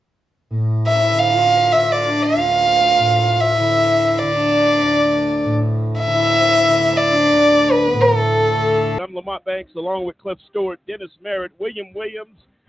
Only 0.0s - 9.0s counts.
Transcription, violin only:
0, 0, Header, 1, 2, 480
1, 0, Start_track
1, 0, Tempo, 500000
1, 8626, End_track
2, 0, Start_track
2, 0, Title_t, "Violin"
2, 0, Program_c, 0, 40
2, 838, Note_on_c, 0, 76, 76
2, 1140, Note_on_c, 0, 77, 77
2, 1155, Note_off_c, 0, 76, 0
2, 1654, Note_on_c, 0, 76, 66
2, 1668, Note_off_c, 0, 77, 0
2, 1839, Note_on_c, 0, 74, 64
2, 1853, Note_off_c, 0, 76, 0
2, 2137, Note_on_c, 0, 77, 77
2, 2152, Note_off_c, 0, 74, 0
2, 3269, Note_on_c, 0, 76, 75
2, 3283, Note_off_c, 0, 77, 0
2, 4018, Note_on_c, 0, 74, 71
2, 4032, Note_off_c, 0, 76, 0
2, 5272, Note_off_c, 0, 74, 0
2, 5745, Note_on_c, 0, 76, 83
2, 6688, Note_on_c, 0, 74, 78
2, 6703, Note_off_c, 0, 76, 0
2, 7406, Note_on_c, 0, 71, 66
2, 7421, Note_off_c, 0, 74, 0
2, 7690, Note_on_c, 0, 70, 61
2, 7705, Note_off_c, 0, 71, 0
2, 7834, Note_off_c, 0, 70, 0
2, 7834, Note_on_c, 0, 69, 61
2, 8626, Note_off_c, 0, 69, 0
2, 8626, End_track
0, 0, End_of_file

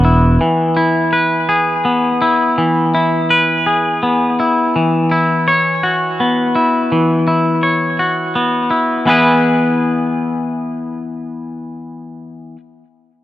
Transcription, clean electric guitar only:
0, 0, Header, 1, 2, 480
1, 0, Start_track
1, 0, Key_signature, 4, "major"
1, 0, Tempo, 721154
1, 275, Time_signature, 6, 3, 24, 8
1, 8809, End_track
2, 0, Start_track
2, 0, Title_t, "Clean electric guitar"
2, 0, Program_c, 0, 27
2, 0, Note_on_c, 0, 59, 38
2, 0, Note_on_c, 0, 66, 39
2, 0, Note_on_c, 0, 73, 44
2, 31, Note_on_c, 0, 64, 37
2, 272, Note_on_c, 0, 52, 42
2, 273, Note_off_c, 0, 64, 0
2, 273, Note_off_c, 0, 73, 0
2, 276, Note_off_c, 0, 66, 0
2, 510, Note_on_c, 0, 64, 44
2, 750, Note_on_c, 0, 71, 45
2, 991, Note_on_c, 0, 68, 39
2, 1228, Note_off_c, 0, 59, 0
2, 1231, Note_on_c, 0, 59, 39
2, 1467, Note_off_c, 0, 64, 0
2, 1475, Note_on_c, 0, 64, 42
2, 1476, Note_off_c, 0, 52, 0
2, 1717, Note_on_c, 0, 52, 43
2, 1953, Note_off_c, 0, 64, 0
2, 1961, Note_on_c, 0, 64, 40
2, 2195, Note_off_c, 0, 68, 0
2, 2197, Note_off_c, 0, 71, 0
2, 2199, Note_on_c, 0, 71, 45
2, 2439, Note_on_c, 0, 68, 39
2, 2679, Note_off_c, 0, 59, 0
2, 2682, Note_on_c, 0, 59, 40
2, 2918, Note_off_c, 0, 52, 0
2, 2919, Note_off_c, 0, 64, 0
2, 2927, Note_on_c, 0, 64, 40
2, 3159, Note_off_c, 0, 68, 0
2, 3163, Note_off_c, 0, 64, 0
2, 3167, Note_on_c, 0, 52, 43
2, 3404, Note_on_c, 0, 64, 37
2, 3643, Note_off_c, 0, 71, 0
2, 3645, Note_on_c, 0, 73, 45
2, 3665, Note_off_c, 0, 59, 0
2, 3883, Note_on_c, 0, 66, 40
2, 4128, Note_on_c, 0, 59, 37
2, 4355, Note_off_c, 0, 64, 0
2, 4362, Note_off_c, 0, 52, 0
2, 4363, Note_on_c, 0, 64, 38
2, 4605, Note_on_c, 0, 52, 38
2, 4835, Note_off_c, 0, 64, 0
2, 4841, Note_off_c, 0, 73, 0
2, 4843, Note_on_c, 0, 64, 37
2, 5079, Note_off_c, 0, 66, 0
2, 5079, Note_on_c, 0, 73, 38
2, 5320, Note_on_c, 0, 66, 35
2, 5321, Note_off_c, 0, 59, 0
2, 5561, Note_on_c, 0, 59, 36
2, 5786, Note_off_c, 0, 64, 0
2, 5794, Note_on_c, 0, 64, 35
2, 5800, Note_off_c, 0, 52, 0
2, 6028, Note_off_c, 0, 59, 0
2, 6028, Note_on_c, 0, 52, 45
2, 6034, Note_off_c, 0, 64, 0
2, 6036, Note_off_c, 0, 73, 0
2, 6036, Note_on_c, 0, 59, 46
2, 6037, Note_off_c, 0, 66, 0
2, 6042, Note_on_c, 0, 64, 50
2, 6048, Note_on_c, 0, 68, 46
2, 6055, Note_on_c, 0, 71, 52
2, 8358, Note_off_c, 0, 52, 0
2, 8365, Note_off_c, 0, 59, 0
2, 8371, Note_off_c, 0, 64, 0
2, 8378, Note_off_c, 0, 68, 0
2, 8384, Note_off_c, 0, 71, 0
2, 8809, End_track
0, 0, End_of_file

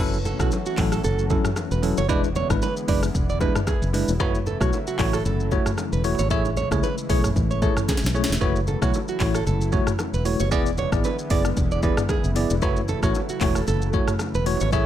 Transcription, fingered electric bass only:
0, 0, Header, 1, 2, 480
1, 0, Start_track
1, 0, Key_signature, 3, "minor"
1, 0, Tempo, 526316
1, 1910, Time_signature, 4, 2, 24, 8
1, 13546, End_track
2, 0, Start_track
2, 0, Title_t, "Fingered electric bass"
2, 0, Program_c, 0, 33
2, 0, Note_on_c, 0, 30, 112
2, 286, Note_off_c, 0, 30, 0
2, 359, Note_on_c, 0, 35, 94
2, 446, Note_off_c, 0, 35, 0
2, 710, Note_on_c, 0, 33, 96
2, 901, Note_off_c, 0, 33, 0
2, 950, Note_on_c, 0, 30, 110
2, 1246, Note_off_c, 0, 30, 0
2, 1561, Note_on_c, 0, 28, 93
2, 1752, Note_off_c, 0, 28, 0
2, 1802, Note_on_c, 0, 30, 84
2, 1910, Note_off_c, 0, 30, 0
2, 1910, Note_on_c, 0, 28, 109
2, 2206, Note_off_c, 0, 28, 0
2, 2280, Note_on_c, 0, 32, 101
2, 2367, Note_off_c, 0, 32, 0
2, 2631, Note_on_c, 0, 30, 90
2, 2821, Note_off_c, 0, 30, 0
2, 2872, Note_on_c, 0, 28, 105
2, 3167, Note_off_c, 0, 28, 0
2, 3483, Note_on_c, 0, 30, 95
2, 3674, Note_off_c, 0, 30, 0
2, 3722, Note_on_c, 0, 28, 94
2, 3831, Note_off_c, 0, 28, 0
2, 3831, Note_on_c, 0, 30, 122
2, 4127, Note_off_c, 0, 30, 0
2, 4202, Note_on_c, 0, 35, 98
2, 4288, Note_off_c, 0, 35, 0
2, 4552, Note_on_c, 0, 33, 98
2, 4742, Note_off_c, 0, 33, 0
2, 4791, Note_on_c, 0, 30, 110
2, 5086, Note_off_c, 0, 30, 0
2, 5403, Note_on_c, 0, 28, 94
2, 5593, Note_off_c, 0, 28, 0
2, 5643, Note_on_c, 0, 32, 93
2, 5728, Note_off_c, 0, 32, 0
2, 5750, Note_on_c, 0, 33, 107
2, 6046, Note_off_c, 0, 33, 0
2, 6122, Note_on_c, 0, 37, 97
2, 6208, Note_off_c, 0, 37, 0
2, 6472, Note_on_c, 0, 35, 89
2, 6662, Note_off_c, 0, 35, 0
2, 6714, Note_on_c, 0, 33, 108
2, 7008, Note_off_c, 0, 33, 0
2, 7323, Note_on_c, 0, 35, 100
2, 7514, Note_off_c, 0, 35, 0
2, 7564, Note_on_c, 0, 28, 92
2, 7649, Note_off_c, 0, 28, 0
2, 7672, Note_on_c, 0, 30, 109
2, 7967, Note_off_c, 0, 30, 0
2, 8043, Note_on_c, 0, 35, 99
2, 8128, Note_off_c, 0, 35, 0
2, 8392, Note_on_c, 0, 33, 93
2, 8582, Note_off_c, 0, 33, 0
2, 8633, Note_on_c, 0, 30, 102
2, 8928, Note_off_c, 0, 30, 0
2, 9243, Note_on_c, 0, 28, 90
2, 9434, Note_off_c, 0, 28, 0
2, 9484, Note_on_c, 0, 30, 88
2, 9591, Note_off_c, 0, 30, 0
2, 9591, Note_on_c, 0, 28, 109
2, 9886, Note_off_c, 0, 28, 0
2, 9961, Note_on_c, 0, 32, 99
2, 10047, Note_off_c, 0, 32, 0
2, 10310, Note_on_c, 0, 30, 96
2, 10501, Note_off_c, 0, 30, 0
2, 10552, Note_on_c, 0, 28, 107
2, 10847, Note_off_c, 0, 28, 0
2, 11163, Note_on_c, 0, 30, 93
2, 11353, Note_off_c, 0, 30, 0
2, 11402, Note_on_c, 0, 28, 95
2, 11510, Note_off_c, 0, 28, 0
2, 11510, Note_on_c, 0, 30, 108
2, 11806, Note_off_c, 0, 30, 0
2, 11881, Note_on_c, 0, 33, 87
2, 11967, Note_off_c, 0, 33, 0
2, 12231, Note_on_c, 0, 28, 92
2, 12421, Note_off_c, 0, 28, 0
2, 12472, Note_on_c, 0, 30, 113
2, 12767, Note_off_c, 0, 30, 0
2, 13083, Note_on_c, 0, 28, 93
2, 13273, Note_off_c, 0, 28, 0
2, 13322, Note_on_c, 0, 32, 87
2, 13408, Note_off_c, 0, 32, 0
2, 13430, Note_on_c, 0, 33, 109
2, 13546, Note_off_c, 0, 33, 0
2, 13546, End_track
0, 0, End_of_file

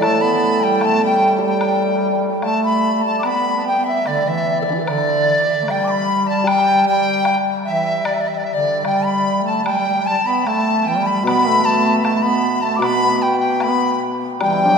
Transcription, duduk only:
0, 0, Header, 1, 2, 480
1, 0, Start_track
1, 0, Tempo, 806452
1, 18, Time_signature, 2, 2, 24, 8
1, 3379, Tempo, 788436
1, 4819, Tempo, 804290
1, 6739, Tempo, 785340
1, 8179, Tempo, 815217
1, 8863, End_track
2, 0, Start_track
2, 0, Title_t, "Duduk"
2, 0, Program_c, 0, 69
2, 18, Note_on_c, 0, 57, 83
2, 118, Note_off_c, 0, 57, 0
2, 122, Note_on_c, 0, 59, 72
2, 347, Note_off_c, 0, 59, 0
2, 362, Note_on_c, 0, 55, 71
2, 477, Note_off_c, 0, 55, 0
2, 494, Note_on_c, 0, 57, 82
2, 603, Note_off_c, 0, 57, 0
2, 608, Note_on_c, 0, 55, 72
2, 830, Note_off_c, 0, 55, 0
2, 852, Note_on_c, 0, 55, 69
2, 1423, Note_off_c, 0, 55, 0
2, 1451, Note_on_c, 0, 57, 80
2, 1788, Note_off_c, 0, 57, 0
2, 1811, Note_on_c, 0, 57, 58
2, 1924, Note_off_c, 0, 57, 0
2, 1931, Note_on_c, 0, 59, 82
2, 1969, Note_off_c, 0, 59, 0
2, 1973, Note_on_c, 0, 59, 53
2, 2013, Note_off_c, 0, 59, 0
2, 2017, Note_on_c, 0, 59, 65
2, 2061, Note_off_c, 0, 59, 0
2, 2072, Note_on_c, 0, 59, 46
2, 2112, Note_off_c, 0, 59, 0
2, 2119, Note_on_c, 0, 59, 58
2, 2158, Note_off_c, 0, 59, 0
2, 2166, Note_on_c, 0, 59, 48
2, 2204, Note_off_c, 0, 59, 0
2, 2212, Note_on_c, 0, 59, 54
2, 2249, Note_off_c, 0, 59, 0
2, 2254, Note_on_c, 0, 59, 48
2, 2289, Note_off_c, 0, 59, 0
2, 2293, Note_on_c, 0, 59, 56
2, 2331, Note_off_c, 0, 59, 0
2, 2334, Note_on_c, 0, 59, 51
2, 2377, Note_off_c, 0, 59, 0
2, 2407, Note_on_c, 0, 50, 68
2, 2524, Note_off_c, 0, 50, 0
2, 2534, Note_on_c, 0, 52, 76
2, 2760, Note_off_c, 0, 52, 0
2, 2787, Note_on_c, 0, 52, 73
2, 2896, Note_off_c, 0, 52, 0
2, 2906, Note_on_c, 0, 50, 85
2, 3244, Note_off_c, 0, 50, 0
2, 3345, Note_on_c, 0, 57, 51
2, 3387, Note_on_c, 0, 55, 89
2, 3396, Note_off_c, 0, 57, 0
2, 3861, Note_off_c, 0, 55, 0
2, 3866, Note_on_c, 0, 55, 80
2, 4082, Note_off_c, 0, 55, 0
2, 4104, Note_on_c, 0, 55, 84
2, 4398, Note_off_c, 0, 55, 0
2, 4585, Note_on_c, 0, 52, 61
2, 4807, Note_off_c, 0, 52, 0
2, 5106, Note_on_c, 0, 50, 60
2, 5284, Note_off_c, 0, 50, 0
2, 5298, Note_on_c, 0, 55, 79
2, 5634, Note_off_c, 0, 55, 0
2, 5646, Note_on_c, 0, 57, 60
2, 5764, Note_off_c, 0, 57, 0
2, 5772, Note_on_c, 0, 55, 66
2, 5814, Note_off_c, 0, 55, 0
2, 5817, Note_on_c, 0, 55, 59
2, 5855, Note_off_c, 0, 55, 0
2, 5859, Note_on_c, 0, 55, 60
2, 5905, Note_off_c, 0, 55, 0
2, 5912, Note_on_c, 0, 55, 59
2, 5950, Note_off_c, 0, 55, 0
2, 5954, Note_on_c, 0, 55, 60
2, 5995, Note_off_c, 0, 55, 0
2, 5999, Note_on_c, 0, 55, 57
2, 6037, Note_off_c, 0, 55, 0
2, 6040, Note_on_c, 0, 55, 59
2, 6085, Note_off_c, 0, 55, 0
2, 6136, Note_on_c, 0, 59, 80
2, 6251, Note_off_c, 0, 59, 0
2, 6263, Note_on_c, 0, 57, 81
2, 6485, Note_off_c, 0, 57, 0
2, 6508, Note_on_c, 0, 55, 76
2, 6725, Note_off_c, 0, 55, 0
2, 6734, Note_on_c, 0, 59, 91
2, 6881, Note_off_c, 0, 59, 0
2, 6881, Note_on_c, 0, 57, 91
2, 6959, Note_off_c, 0, 57, 0
2, 6968, Note_on_c, 0, 57, 81
2, 7195, Note_off_c, 0, 57, 0
2, 7206, Note_on_c, 0, 57, 81
2, 7321, Note_off_c, 0, 57, 0
2, 7331, Note_on_c, 0, 59, 82
2, 7555, Note_off_c, 0, 59, 0
2, 7574, Note_on_c, 0, 57, 68
2, 7685, Note_off_c, 0, 57, 0
2, 7690, Note_on_c, 0, 59, 90
2, 7728, Note_off_c, 0, 59, 0
2, 7731, Note_on_c, 0, 59, 61
2, 7771, Note_off_c, 0, 59, 0
2, 7774, Note_on_c, 0, 59, 76
2, 7815, Note_off_c, 0, 59, 0
2, 7819, Note_on_c, 0, 59, 62
2, 7855, Note_off_c, 0, 59, 0
2, 7858, Note_on_c, 0, 59, 73
2, 7900, Note_off_c, 0, 59, 0
2, 7904, Note_on_c, 0, 59, 62
2, 7952, Note_off_c, 0, 59, 0
2, 8167, Note_on_c, 0, 59, 77
2, 8393, Note_off_c, 0, 59, 0
2, 8646, Note_on_c, 0, 52, 99
2, 8863, Note_off_c, 0, 52, 0
2, 8863, End_track
0, 0, End_of_file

